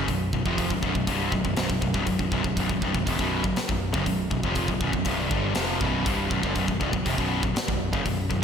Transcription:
0.08 B0 B1 F#2, kick, open hi-hat
0.33 B0 B1 F#2, kick
0.45 F1 F2 C3 F3, kick
0.58 kick, open hi-hat
0.70 B0 B1 F#2, kick
0.83 B0 B1 F#2, kick
0.95 B0 B1 F#2, kick
1.07 C1 C2 G2 C3, kick, open hi-hat
1.32 B0 B1 F#2, kick
1.44 B0 B1 F#2, kick
1.56 B0 B1 F#2, snare, open hi-hat
1.70 B0 B1 F#2, kick
1.81 B0 B1 F#2, kick
1.94 C1 C2 G2, kick
2.06 B0 B1 F#2, kick, open hi-hat
2.19 B0 B1 F#2, kick
2.31 B0 B1 F#2, kick
2.44 B0 B1 F#2, kick
2.56 B0 B1 F#2, kick, open hi-hat
2.69 B0 B1 F#2, kick
2.81 C1 C2 G2, kick
2.93 B0 B1 F#2, kick
3.06 F1 F2 C3, kick, open hi-hat
3.18 B0 B1 F#2 B2, kick
3.44 B0 B1 F#2, kick
3.56 muted distorted electric guitar stroke, muted picked electric bass stroke, snare, open hi-hat
3.69 B0 B1 F#2, kick
3.94 F#1 F#2 C#3, kick
4.06 B0 B1 F#2, kick, open hi-hat
4.31 B0 B1 F#2, kick
4.43 F1 F2 C3 F3, kick
4.55 kick, open hi-hat
4.68 B0 B1 F#2, kick
4.81 B0 B1 F#2, kick
4.93 B0 B1 F#2, kick
5.05 C1 C2 G2 C3, kick, open hi-hat
5.31 G1 G2 D3 G3, kick
5.55 F1 F2 C3 F3, snare, open hi-hat
5.81 B0 B1 F#2 B2, kick
6.05 C1 C2 G2 C3, kick, open hi-hat
6.31 B0 B1 F#2, kick
6.43 G1 G2 D3, kick
6.56 B0 B1 F#2, kick, open hi-hat
6.68 B0 B1 F#2, kick
6.81 C1 C2 G2, kick
6.93 B0 B1 F#2, kick
7.05 F1 F2 C3, kick, open hi-hat
7.17 B0 B1 F#2 B2, kick
7.43 B0 B1 F#2, kick
7.55 muted distorted electric guitar stroke, muted picked electric bass stroke, snare, open hi-hat
7.68 B0 B1 F#2, kick
7.92 F#1 F#2 C#3, kick
8.05 B0 B1 F#2, kick, open hi-hat
8.30 B0 B1 F#2, kick

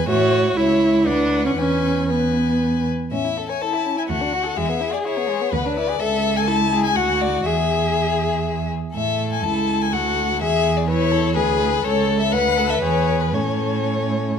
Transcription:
0.08 A2 F#4 C#5 E5
0.57 C#2 E4 C#5 E5
1.06 D2 D4 B4 F#5
1.46 C#4
1.58 E2 C#4 B4 G#5
2.09 B3 B4 G#5
3.12 A2 C#4 E5
3.24 E4
3.37 A4
3.49 C#5 G#5
3.61 E4 A4 A5
3.73 E4
3.86 C#4
3.96 E4 G#5
4.09 D2 A3 F#4 F#5
4.21 D4
4.33 F#4
4.45 A4
4.57 E2 G#3 G#4 E5
4.69 B3
4.80 E4
4.93 G#4 D5
5.04 E4 C#5
5.17 B3
5.29 G#3
5.41 B3
5.53 D2 B3 B4
5.65 D4
5.76 E4 D5
5.88 G#4
6.00 C#2 A4 E5
6.36 G#5
6.47 E4 A4 A5
6.72 G#4
6.84 G#5
6.96 D2 F#4 F#5
7.21 D5
7.46 E2 G#4 E5
8.95 A2 A4 E5
9.32 G#5
9.44 C#2 E4 A5
9.81 G#5
9.93 D2 F#4 A4 F#5
10.41 E2 G#4 E5
10.77 D5
10.87 E4 B4 C#5
11.12 A4
11.35 D2 G#4 B4
11.84 C#2 A4 C#5
12.20 E5
12.32 D2 B4 F#5
12.57 A4
12.70 E5
12.82 E2 G#4 C#5
13.21 B4
13.34 A2 C#4 A4 C#5

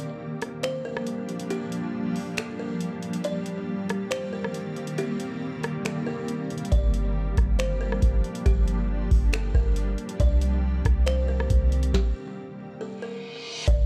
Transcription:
Already playing: F3 G3 A#3 D4 G4 D5
0.42 cross-stick, closed hi-hat
0.63 C5, finger snap, closed hi-hat
0.85 A#4
0.97 cross-stick
1.07 closed hi-hat
1.29 closed hi-hat
1.40 closed hi-hat
1.50 G4, closed hi-hat
1.72 closed hi-hat
2.16 open hi-hat
2.37 A4, finger snap, closed hi-hat
2.59 A#4
2.81 closed hi-hat
3.03 closed hi-hat
3.13 closed hi-hat
3.24 D#3 A#3 C4 D5, closed hi-hat
3.46 closed hi-hat
3.89 cross-stick, closed hi-hat
4.11 C5, finger snap, closed hi-hat
4.33 A#4
4.44 cross-stick
4.54 closed hi-hat
4.76 closed hi-hat
4.87 closed hi-hat
4.98 G4, closed hi-hat
5.20 closed hi-hat
5.63 cross-stick, closed hi-hat
5.85 A4, finger snap, closed hi-hat
6.07 A#4
6.28 closed hi-hat
6.50 closed hi-hat
6.58 closed hi-hat
6.65 closed hi-hat
6.72 G1 F3 D4 D5, kick, closed hi-hat
6.94 closed hi-hat
7.37 G1, kick, cross-stick, closed hi-hat
7.59 C5, finger snap, closed hi-hat
7.81 A#4
7.92 cross-stick
8.02 G1, kick, closed hi-hat
8.24 closed hi-hat
8.35 closed hi-hat
8.46 G1 G4, kick, closed hi-hat
8.68 closed hi-hat
9.11 G1, kick, open hi-hat
9.33 A4, finger snap, closed hi-hat
9.54 G1 A#4, kick
9.76 closed hi-hat
9.98 closed hi-hat
10.09 closed hi-hat
10.20 C2 D#3 G3 C4 G4 D5, kick, closed hi-hat
10.41 closed hi-hat
10.85 C2, kick, cross-stick, closed hi-hat
11.06 C5, finger snap, closed hi-hat
11.28 A#4
11.40 cross-stick
11.50 C2, kick, closed hi-hat
11.72 closed hi-hat
11.83 closed hi-hat
11.94 G4, kick, snare
12.81 A4, reverse cymbal
13.02 A#4
13.68 G1 D5, kick, closed hi-hat

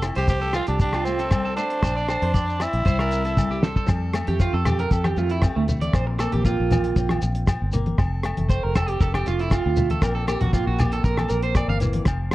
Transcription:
Already playing: F1 F3 A3 C4 C5
0.02 E4, cross-stick, closed hi-hat, low agogo, shekere
0.15 C2 G4 C5, closed hi-hat
0.28 C4 G4, kick, closed hi-hat, shekere
0.41 A4, shekere
0.53 C4 F4, cross-stick, closed hi-hat, low agogo, shekere
0.67 C2 D4 G4, closed hi-hat, shekere
0.79 D4 G4, kick, closed hi-hat, shekere
0.93 F4, cross-stick, low agogo
1.05 A3 C4, closed hi-hat, shekere
1.19 A4, closed hi-hat, shekere
1.31 G3, kick, cross-stick, closed hi-hat, low agogo, shekere
1.45 A4
1.56 A3 D4 C5, closed hi-hat, shekere
1.70 closed hi-hat
1.82 A#1 C5, muted steel-string acoustic guitar stroke, kick, cross-stick, closed hi-hat, low agogo, shekere
1.96 D5, shekere
2.08 A4 C5, cross-stick, closed hi-hat, low agogo, shekere
2.22 F2 C5, closed hi-hat
2.34 C4 D5, kick, closed hi-hat, shekere
2.49 shekere
2.60 C4 E4, cross-stick, closed hi-hat, low agogo, shekere
2.73 A#1, closed hi-hat
2.85 C2 C3 G3 C5, kick, closed hi-hat, shekere
2.99 A#4, cross-stick, low agogo, shekere
3.11 G3, closed hi-hat, shekere
3.25 A4, closed hi-hat, shekere
3.37 G3, kick, high tom, low agogo, shekere
3.51 G4, shekere
3.63 A4 C5, snare, shekere
3.76 A4, kick, shekere
3.86 F2 F3 A4, kick, cross-stick, closed hi-hat, low agogo, shekere
4.13 A3, cross-stick, closed hi-hat, low agogo, shekere
4.27 F2 G4, closed hi-hat, high conga
4.40 C4 F4, kick, closed hi-hat, shekere
4.53 F2 A4
4.65 C4 G4, cross-stick, closed hi-hat, high conga, low conga, low agogo, shekere
4.79 A#4, closed hi-hat
4.91 F2 G4 A4, kick, closed hi-hat, shekere
5.04 G4, cross-stick, high conga, low agogo
5.16 F2 A3 F4, closed hi-hat, shekere
5.30 E4, closed hi-hat
5.42 C4, kick, cross-stick, closed hi-hat, low agogo, shekere
5.56 D2 A3
5.68 A3, closed hi-hat, low conga, shekere
5.81 D5, closed hi-hat, high conga
5.93 A#1 A#2 F4 C5, kick, cross-stick, closed hi-hat, low agogo, shekere
6.07 muted clean electric guitar stroke
6.19 A#3 A4, cross-stick, closed hi-hat, low agogo, shekere
6.32 A#1 G4, closed hi-hat, high conga
6.45 C4 F4, kick, closed hi-hat, shekere
6.60 A#1
6.71 C4, closed hi-hat, high conga, low conga, low agogo, shekere
6.84 closed hi-hat
6.96 A#1 C4, kick, closed hi-hat, shekere
7.09 cross-stick, high conga, low agogo
7.22 A#1, closed hi-hat, shekere
7.35 closed hi-hat
7.47 C4, kick, cross-stick, closed hi-hat, low agogo, shekere
7.62 G1
7.72 A#3, closed hi-hat, low conga, shekere
7.86 closed hi-hat, high conga
7.98 F1 A4, muted steel-string acoustic guitar stroke, kick, cross-stick, closed hi-hat, low agogo, shekere
8.23 A3, cross-stick, closed hi-hat, low agogo
8.37 F1, closed hi-hat, high conga
8.49 C4 C5, kick, closed hi-hat, shekere
8.63 F1 A#4
8.75 G4 A4, cross-stick, closed hi-hat, high conga, low conga, low agogo, shekere
8.88 G4, closed hi-hat
9.01 F1 G4 A4, kick, closed hi-hat, shekere
9.14 G4, cross-stick, high conga, low agogo
9.26 F1 A3 F4, closed hi-hat, shekere
9.39 E4, closed hi-hat
9.50 F4, muted steel-string acoustic guitar stroke, kick, cross-stick, closed hi-hat, low agogo, shekere
9.66 D2
9.76 A3, closed hi-hat, low conga, shekere
9.90 A4, closed hi-hat, high conga
10.02 A#1 A#2 A#3 C4 F4 A#4, kick, cross-stick, closed hi-hat, low agogo, shekere
10.15 A4
10.27 A#3 G4, cross-stick, closed hi-hat, low agogo, shekere
10.41 A#1 F#4, closed hi-hat, high conga, low conga
10.53 C4 F4, kick, closed hi-hat, shekere
10.67 A#1 F#4
10.78 F4 G4, closed hi-hat, high conga, low conga, low agogo, shekere
10.92 A4, closed hi-hat
11.03 A#1 F4 A#4, kick, closed hi-hat, shekere
11.17 A4, cross-stick, high conga, low agogo
11.28 A#1 A#3 A#4, closed hi-hat, shekere
11.42 C5, closed hi-hat
11.55 D5, kick, cross-stick, closed hi-hat, low agogo, shekere
11.68 G1 F5, high conga
11.80 E3, closed hi-hat, low conga, shekere
11.93 closed hi-hat, high conga
12.05 F1 F3, muted steel-string acoustic guitar stroke, kick, cross-stick, closed hi-hat, low agogo, shekere
12.31 A3, cross-stick, closed hi-hat

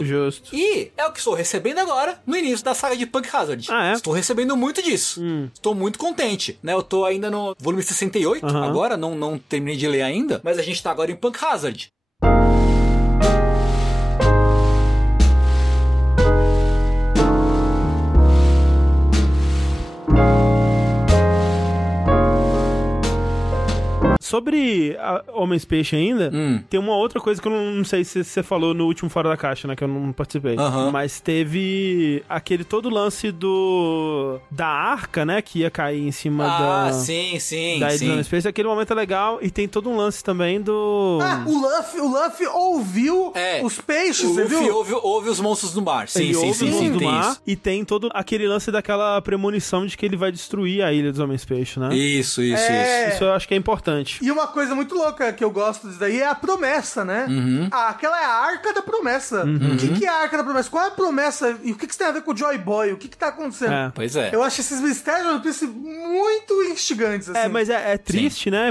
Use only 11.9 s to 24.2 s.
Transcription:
12.22 F1 C3 F3 A#3 D#4 A#4 F5, brush sweep
12.26 G#4
13.20 G4 D#5, brush sweep, snare, hi-hat pedal
13.25 G#4
14.20 G#1 C5, brush sweep, snare
14.25 D#4 G#4
15.20 C2, brush sweep, snare, hi-hat pedal
16.18 F1 B4, brush sweep, snare
16.24 D#4 G#4
17.15 D#3 A3 C#4 F4 A4, brush sweep, snare, hi-hat pedal
17.24 C#4 D#4
17.83 D#2
18.14 C#2 F3 B3 D#4, brush sweep
19.12 brush sweep, snare, hi-hat pedal
19.79 muted upright bass stroke
20.08 A#1 D#3 G#3 C#4, brush sweep
20.14 F4 F5
20.18 G#4 C#5
21.08 F2 G#4 C5 D#5, brush sweep, snare, hi-hat pedal
22.05 F1 A#3 D#4 F4 C#5, brush sweep
22.11 F4 G#4
22.53 G#4
23.03 A#4, brush sweep, snare, hi-hat pedal
23.52 C5
23.68 snare
24.01 C2 E3 G3 A#3 C#4 C5, brush sweep
24.09 E4 G4

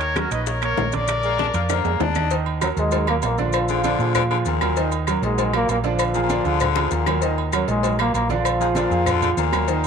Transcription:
Already playing: D#2 D#3 D#4 A#4 C#5
0.01 high bongo, high conga, high timbale, maracas
0.16 F#3 F#4 A#4, high bongo, high conga, high timbale, claves, maracas
0.31 A#1 D#4 B4 D#5, high timbale, maracas
0.46 A#4 C#5, high bongo, high conga, maracas
0.62 A#3 A#4 C#5, high bongo, high conga, high timbale, claves, maracas
0.77 A#1, high bongo, low bongo, high conga, low timbale, maracas
0.92 D3 D4 A#4 D5, high bongo, high conga, high timbale, maracas
1.08 high bongo, high conga, high timbale, claves, maracas
1.23 G#3 A#3 G#4, high bongo, high conga, maracas
1.39 D4, high bongo, high conga, high timbale, maracas
1.54 F2 F3 A#3 F4, high conga, high timbale, maracas
1.69 D3 A#3 D4, high bongo, high conga, high timbale, claves, maracas
1.84 F2 G#3 G#4, high bongo, high conga, low timbale, maracas
2.00 D#2 D4, high bongo, low bongo, high conga, low timbale, maracas
2.15 D#4 D#5, high bongo, high conga, low timbale, claves, maracas
2.30 D#3 D#4 D#5, cowbell, high conga, maracas
2.46 high conga, low agogo
2.61 F#2 F#3 F#4 A#4, cowbell, high conga, low agogo, claves, maracas
2.77 D#2 G#2 G#3, cowbell, maracas
2.91 F#3 F#4 A#4, cowbell, high conga, low agogo, maracas
3.07 A#2 F#3 A#3 F#4 A#4, cowbell, high conga, low agogo, claves
3.22 A#1 A#2 A#3, cowbell, high conga, low timbale, low agogo, maracas
3.38 D3 F3 D4 F4 D5, cowbell, high conga, maracas
3.53 cowbell, low agogo, claves, maracas
3.68 D3 F3 F4 G#4, high conga, maracas
3.84 D3 D4 D5, cowbell, high conga, low agogo, maracas
3.99 A#2 F3 F4 G#4, high conga, maracas
4.15 D3, cowbell, high conga, low conga, low agogo, claves, maracas
4.30 D3 F3 F4 G#4, low agogo
4.45 D#2 A#2, cowbell, high conga, maracas
4.61 F#3 F#4 A#4, cowbell, high conga, low agogo, claves, maracas
4.76 D#3 D#4 D#5, cowbell, high conga, maracas
4.92 high conga, low agogo, maracas
5.07 F#2 F#3 F#4 A#4, cowbell, high conga, low agogo, claves, maracas
5.22 A#1 G#2 G#3, cowbell, high conga, maracas
5.38 F#3 F#4 A#4, cowbell, high conga, low agogo, maracas
5.53 A#2 F#3 A#3 F#4 A#4, cowbell, low agogo, claves
5.68 A#1 A#2 A#3, cowbell, high conga, low agogo, maracas
5.84 D3 F3 D4 F4 D5, cowbell, maracas
5.99 cowbell, high conga, low agogo, claves, maracas
6.14 A#2 F3 F4 G#4, high conga, maracas
6.23 A#2
6.29 D3 D4 D5, cowbell, high conga, low agogo, maracas
6.44 D2 D3 F3 F4 G#4, high conga, maracas
6.60 D3, cowbell, high conga, low conga, low agogo, claves, maracas
6.76 F3 F4 G#4, high bongo, high conga, low agogo
6.91 D#2 A#2, cowbell, high conga, maracas
7.06 F#3 F#4 A#4, cowbell, low bongo, high conga, low agogo, claves, maracas
7.22 D#3 D#4 D#5, cowbell, high conga, maracas
7.38 high conga, low agogo
7.52 F#2 F#3 F#4 A#4, cowbell, high conga, low agogo, claves, maracas
7.68 A#1 G#2 G#3, cowbell, high conga, maracas
7.83 F#3 F#4 A#4, cowbell, low agogo, maracas
7.99 A#2 F#3 A#3 F#4 A#4, cowbell, high conga, low agogo, claves
8.14 A#1 A#2 A#3, cowbell, high conga, low agogo, maracas
8.28 D3 F3 D4 F4 D5, cowbell, high conga, maracas
8.45 cowbell, high conga, low agogo, claves, maracas
8.60 G#2 F3 F4 G#4, high conga, maracas
8.75 A#2 D3 D4 D5, cowbell, high conga, low agogo, maracas
8.90 F2 F3 F4 G#4, high conga, maracas
9.06 D3, cowbell, high conga, low conga, low agogo, claves, maracas
9.21 D3 F3 F4 G#4, high conga, low conga, low agogo, maracas
9.37 D#2 A#2, cowbell, high conga, maracas
9.52 F#3 F#4 A#4, cowbell, high conga, low agogo, claves, maracas
9.68 D#3 D#4 D#5, cowbell, high conga, maracas

